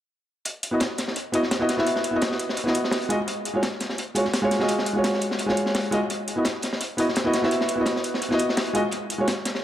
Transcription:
0.45 closed hi-hat
0.63 closed hi-hat
0.71 B3 E4 F#4 D#5
0.80 snare, closed hi-hat
0.98 snare, closed hi-hat
1.08 snare
1.16 closed hi-hat
1.32 B3 E4 F#4 D#5, closed hi-hat
1.43 snare
1.51 snare, closed hi-hat
1.59 B3 E4 F#4 D#5
1.69 snare, closed hi-hat
1.77 B3 E4 F#4 E5, snare
1.87 closed hi-hat
1.96 snare
2.04 closed hi-hat
2.11 B3 E4 F#4
2.16 D#5
2.22 snare, closed hi-hat
2.32 snare
2.39 closed hi-hat
2.49 snare
2.57 closed hi-hat
2.64 B3 E4 F#4, snare
2.69 D#5
2.74 closed hi-hat
2.84 snare
2.92 snare, closed hi-hat, open hi-hat
3.02 closed hi-hat
3.09 G#3 F4 F#4 D#5, closed hi-hat
3.28 closed hi-hat
3.45 closed hi-hat
3.54 G#3 F4 F#4 C#5
3.63 snare, closed hi-hat
3.80 snare, closed hi-hat
3.90 snare
3.98 closed hi-hat
4.15 G#3 F4 F#4 C#5, closed hi-hat
4.25 snare
4.33 snare, closed hi-hat
4.42 G#3 F4 F#4 C#5
4.51 snare, closed hi-hat
4.59 G#3 F4 F#4 D#5, snare
4.68 closed hi-hat
4.79 snare
4.86 closed hi-hat
4.93 G#3 F4 F#4
4.99 C#5
5.04 snare, closed hi-hat
5.14 snare
5.21 closed hi-hat
5.31 snare
5.39 closed hi-hat
5.46 G#3 F4 F#4, snare
5.51 C#5
5.57 closed hi-hat
5.66 snare
5.75 snare, closed hi-hat, open hi-hat
5.84 closed hi-hat
5.91 G#3 F4 F#4 D#5, closed hi-hat
6.10 closed hi-hat
6.28 closed hi-hat
6.36 B3 E4 F#4 D#5
6.45 snare, closed hi-hat
6.62 snare, closed hi-hat
6.73 snare
6.81 closed hi-hat
6.97 B3 E4 F#4 D#5, closed hi-hat
7.09 snare
7.15 snare, closed hi-hat
7.24 B3 E4 F#4 D#5
7.33 snare, closed hi-hat
7.42 B3 E4 F#4 E5, snare
7.51 closed hi-hat
7.61 snare
7.68 closed hi-hat
7.76 B3 E4 F#4
7.81 D#5
7.86 snare, closed hi-hat
7.96 snare
8.04 closed hi-hat
8.14 snare
8.22 closed hi-hat
8.29 B3 E4 F#4, snare
8.34 D#5
8.39 closed hi-hat
8.49 snare
8.57 snare, closed hi-hat, open hi-hat
8.67 closed hi-hat
8.73 G#3 F4 F#4 D#5, closed hi-hat
8.91 closed hi-hat
9.10 closed hi-hat
9.18 G#3 F4 F#4 C#5
9.28 snare, closed hi-hat
9.45 snare, closed hi-hat
9.55 snare

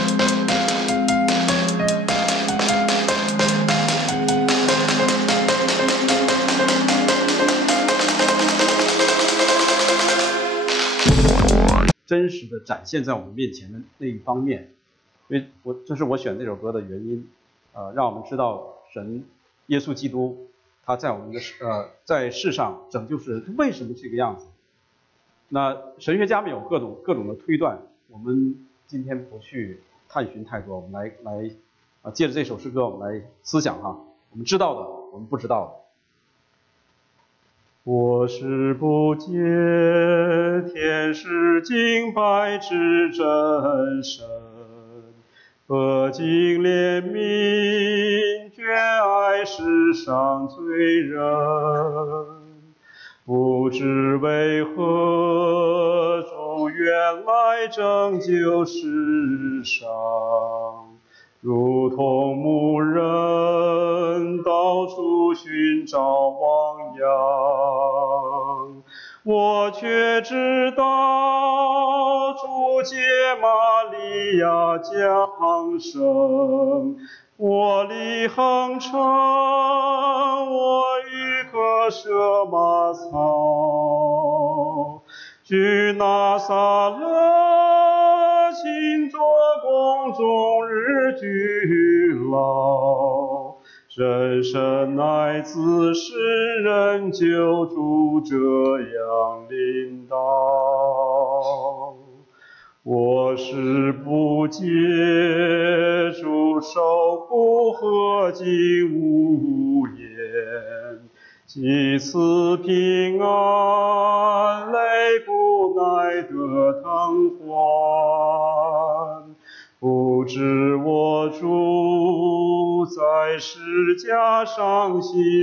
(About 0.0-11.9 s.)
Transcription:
Already playing: F3 G#3 C4 G#4, riser
0.08 closed hi-hat
0.19 C5, snare
0.28 closed hi-hat
0.48 F5, snare, closed hi-hat
0.68 snare, closed hi-hat
0.88 F5, closed hi-hat
1.08 F5, closed hi-hat
1.28 snare, closed hi-hat
1.48 C#4 C#5, snare, closed hi-hat
1.68 closed hi-hat
1.79 D#5
1.88 closed hi-hat
2.08 F5, snare, closed hi-hat
2.28 snare, closed hi-hat
2.48 F#5, closed hi-hat
2.59 snare
2.68 F5, closed hi-hat
2.88 snare, closed hi-hat
3.08 D#3 C4 C5, snare, closed hi-hat
3.28 closed hi-hat
3.39 C5, snare
3.48 closed hi-hat
3.68 F5, snare, closed hi-hat
3.88 snare, closed hi-hat
4.08 F#5, closed hi-hat
4.28 F#5, closed hi-hat
4.49 snare, closed hi-hat
4.68 F3 C5, snare, closed hi-hat
4.88 snare, closed hi-hat
4.99 C5
5.08 snare, closed hi-hat
5.28 F5, snare, closed hi-hat
5.48 C5, snare, closed hi-hat
5.68 snare, closed hi-hat
5.79 C5
5.88 snare, closed hi-hat
6.08 F5, snare, open hi-hat
6.28 C5, snare, closed hi-hat
6.48 snare, closed hi-hat
6.59 C5
6.68 snare, closed hi-hat
6.88 F5, snare, closed hi-hat
7.08 C5, snare, closed hi-hat
7.28 snare, closed hi-hat
7.39 C5
7.48 snare, closed hi-hat
7.68 F5, snare, open hi-hat
7.88 G#3 C#4 G#4 C5, snare, closed hi-hat
7.99 snare
8.08 snare, closed hi-hat
8.19 C5, snare
8.28 C5, snare, closed hi-hat
8.39 snare
8.48 snare, closed hi-hat
8.59 C5, snare
8.68 C5, snare, closed hi-hat
8.79 snare
8.88 snare, closed hi-hat
8.99 C5, snare
9.08 C5, snare, closed hi-hat
9.19 snare
9.28 snare, open hi-hat
9.39 C5, snare
9.48 D#3 C4 C5, snare, closed hi-hat
9.59 snare
9.68 C5, snare, closed hi-hat
9.79 snare
9.88 C5, snare, closed hi-hat
9.99 snare
10.08 C5, snare, closed hi-hat
10.19 snare
10.68 snare
10.79 snare
10.99 snare
11.08 F1 F3 G#3 C4 G#4, kick, closed hi-hat, crash, impact
11.28 F1, closed hi-hat
11.39 kick
11.48 F1, closed hi-hat
11.68 kick, closed hi-hat
11.88 snare, closed hi-hat

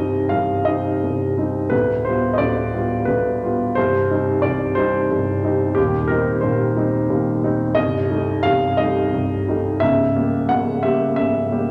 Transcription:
Already playing: C1 C2 G3 C4 D#4 D#5
0.29 C1 C2 F5
0.65 G3 C4 D#4 D#5
1.03 C1 C2
1.37 G3 C4 D#4
1.70 D1 D2 B4
2.05 G3 B3 F4 C5
2.34 D#5
2.38 D1 D2 D5
2.74 G3 B3 F4
3.05 D1 D2 B4
3.43 G3 B3 F4
3.75 C1 C2 C5
4.10 G3 C4 D#4
4.42 C1 C2 D5
4.75 G3 C4 D#4 C5
5.10 C1 C2
5.44 G3 C4 D#4
5.75 D#1 D#2 G4
6.08 G3 C4 D#4 A#4
6.41 D#1 D#2 C5
6.76 G3 C4 D#4
7.10 D#1 D#2
7.44 G3 C4 D#4
7.75 C1 C2 D#5
8.10 G3 A3 D#4
8.43 C1 C2 F5
8.77 G3 A3 D#4 D#5
9.13 C1 C2
9.48 G3 A3 D#4
9.80 C#1 C#2 E5
10.16 G3 A#3 G4
10.49 C#1 C#2 F#5
10.83 G3 A#3 G4 E5
11.16 C#1 C#2 E5
11.51 G3 A#3 G4

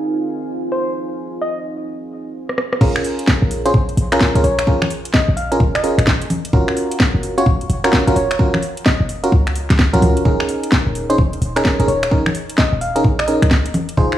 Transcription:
Already playing: C4 D#4 F4 G#4 A#4 C5 F5 G#5
0.72 C5
1.42 D#5
2.49 cross-stick
2.58 cross-stick
2.73 cross-stick
2.81 A#1 C#4 F4 G#4 A#4, kick, crash
2.96 finger snap
3.04 open hi-hat
3.19 closed hi-hat
3.27 kick, snare
3.42 A#1
3.51 open hi-hat
3.65 C#4 F4 G#4 C5, closed hi-hat
3.74 A#1, kick
3.89 closed hi-hat
3.97 A#1, open hi-hat
4.12 C#4 F4 G#4 A#4, finger snap, closed hi-hat
4.21 kick, snare
4.35 C#2 C#4 F4 G#4 A#4, closed hi-hat
4.44 A#1 C#5, open hi-hat
4.59 finger snap, closed hi-hat
4.67 C#4 F4 G#4 A#4, kick
4.82 finger snap, high conga
4.91 open hi-hat
5.05 closed hi-hat
5.14 D#5, kick, snare
5.28 A#1
5.37 F5, open hi-hat
5.52 C#4 F4 G#4 A#4, closed hi-hat
5.60 F1, kick
5.75 D#5, finger snap, closed hi-hat
5.84 C#4 F4 G#4 A#4, open hi-hat
5.98 G#1, finger snap, closed hi-hat
6.07 kick, snare
6.21 F#1, closed hi-hat
6.30 open hi-hat, high conga
6.45 closed hi-hat
6.53 F#1 C#4 F4 F#4 A#4, kick
6.68 finger snap
6.77 open hi-hat
6.91 closed hi-hat
7.00 kick, snare
7.15 F#1
7.23 open hi-hat
7.38 C#4 F4 F#4 C#5, closed hi-hat
7.46 F#1, kick
7.61 closed hi-hat
7.70 F#1, open hi-hat
7.84 C#4 F4 F#4 A#4, finger snap, closed hi-hat
7.93 kick, snare
8.07 A#1 C#4 F4 F#4 A#4, closed hi-hat
8.16 F#1 C#5, open hi-hat
8.31 finger snap, closed hi-hat
8.39 C#4 F4 F#4 A#4, kick
8.54 finger snap, high conga
8.63 open hi-hat
8.77 closed hi-hat
8.86 D#5, kick, snare
9.00 F#1
9.09 open hi-hat
9.24 C#4 F4 F#4 A#4, closed hi-hat
9.32 C#2, kick
9.47 finger snap, closed hi-hat
9.56 open hi-hat
9.70 C#2, finger snap, snare, closed hi-hat
9.79 kick, snare
9.93 C#2 C#4 F4 F#4 A#4, closed hi-hat, high conga
10.02 C#2, open hi-hat, high conga
10.17 F#1, closed hi-hat
10.25 D#1 C#4 D#4 G#4 A#4, kick
10.40 finger snap
10.49 open hi-hat
10.63 closed hi-hat
10.72 kick, snare
10.87 D#1
10.95 open hi-hat
11.10 C#4 D#4 G#4 C5, closed hi-hat
11.18 D#1, kick
11.33 closed hi-hat
11.42 D#1, open hi-hat
11.56 C#4 D#4 G#4 A#4, finger snap, closed hi-hat
11.65 kick, snare
11.79 G#1 C#4 D#4 G#4 A#4, closed hi-hat
11.88 D#1 C#5, open hi-hat
12.03 finger snap, closed hi-hat
12.11 C#4 D#4 G#4 A#4, kick
12.26 finger snap, high conga
12.35 open hi-hat
12.50 closed hi-hat
12.58 D#5, kick, snare
12.73 D#1
12.81 F5, open hi-hat
12.96 C#4 D#4 G#4 A#4, closed hi-hat
13.04 A#1, kick
13.19 D#5, finger snap, closed hi-hat
13.28 C#4 D#4 G#4 A#4, open hi-hat
13.42 C#2, finger snap, closed hi-hat
13.51 kick, snare
13.66 D#1, closed hi-hat
13.74 open hi-hat, high conga
13.89 closed hi-hat
13.97 F1 D#4 F4 G#4 C5, kick
14.12 finger snap

